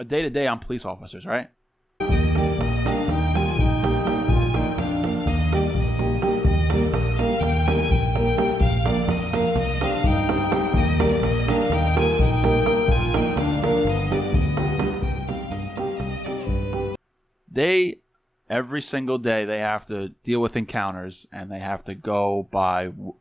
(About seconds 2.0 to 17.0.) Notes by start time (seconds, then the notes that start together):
Already playing: G5
2.09 D#2 A#3 D#5, davul low
2.35 G3 A#3 D#4 G4 D5, davul high
2.48 davul high
2.58 A#1 A#3 D#5, davul high
2.85 G3 A#3 D4 D#4 G4 F5, davul high
3.08 D#2 D#4 G5, davul high
3.34 G3 A#3 D#4 F4 G4 G#5, davul high
3.56 A#1 D#4 G5, davul low
3.81 G3 A#3 D#4 G4, davul high
3.95 davul high
4.04 G3 A#3 D#4 G4, davul high
4.18 davul high
4.28 A#1 F4 G#5, davul low
4.42 davul high
4.54 F3 A#3 D4 D#4 F4 G5, davul high
4.67 davul high
4.77 F2 D4 F5, davul high
5.02 F3 A#3 D4 F4 F5, davul high
5.15 davul high
5.26 D#2 A#3 D#5, davul high, davul low
5.39 davul high
5.52 G3 A#3 D#4 G4 D5, davul high
5.64 davul high
5.75 A#1 A#3, davul low
5.80 D#5
5.88 davul high
5.99 G3 A#3 D#4 G4, davul high
6.22 G3 A#3 D#4 G4, davul high
6.34 davul high
6.44 D#2 D#5, davul low
6.70 G3 A#3 D#4 G4 A#4 D5, davul high
6.82 davul high
6.92 A#1 D#5, davul high
7.16 G3 A#3 D#4 G4 F5, davul high
7.21 A#4
7.40 D#2 G5, davul high
7.66 G3 A#3 D#4 G4 G#5, davul high
7.70 A#4 G5
7.78 G#5, davul high
7.89 A#1 G5, davul low
8.15 G3 A#3 D#4 G4 A#4, davul high
8.27 davul high
8.37 G3 A#3 D#4 G4 A#4, davul high
8.60 A#1 F5, davul low
8.85 F3 A#3 D4 F4 A#4 D5, davul high
8.98 davul high
9.08 F2 D#5, davul high
9.33 F3 A#3 D4 F4 A#4 F5, davul high
9.55 C2 D#5, davul high
9.81 G3 C4 D4 D#4 G4 C5 F5, davul high
9.93 davul high
10.04 G2 D#4 G5, davul low
10.29 G3 C4 D#4 G4 C5, davul high
10.41 davul high
10.50 G3 C4 D#4 G4 C5, davul high
10.63 davul high
10.73 D#2 A#3 D#5, davul low
10.99 G3 A#3 D#4 G4 A#4 D5, davul high
11.12 davul high
11.21 A#1 A#3, davul high
11.25 D#5
11.47 G3 A#3 D4 D#4 G4 A#4 F5, davul high
11.69 D#2 D#4, davul high
11.74 G5
11.95 G3 A#3 D#4 F4 G4 A#4 G#5, davul high
12.09 davul high
12.19 A#1 D#4 G5, davul low
12.42 G3 A#3 D#4 G4 A#4, davul high
12.56 davul high
12.65 G3 A#3 D#4 G4 A#4, davul high
12.78 davul high
12.88 A#1 F4 G#5, davul low
13.02 davul high
13.13 F3 A#3 D4 D#4 F4 A#4 G5, davul high
13.27 davul high
13.36 D2 D4 F5, davul high
13.51 davul high
13.62 F3 A#3 D4 F4 A#4 F5, davul high
13.76 davul high
13.85 G1 B3, davul high
13.89 D#5
13.99 davul high
14.10 G3 B3 D4 F4 G4 D5, davul high
14.23 davul high
14.33 D2 B3 D#5, davul low
14.46 davul high
14.57 G3 B3 D4 F4 G4, davul high
14.69 davul high
14.79 G3 B3 D4 F4 G4, davul high
15.02 C2 G5, davul low
15.16 davul high
15.28 G3 C4 D#4 G4 F5, davul high
15.40 davul high
15.51 G2 D#5, davul high
15.75 G3 C4 D#4 G4 F5, davul high
15.97 C2 D#5, davul high
16.24 G3 C4 D#4 G4 D5, davul high
16.45 G2 B4, davul low
16.72 G3 C4 D#4 G4, davul high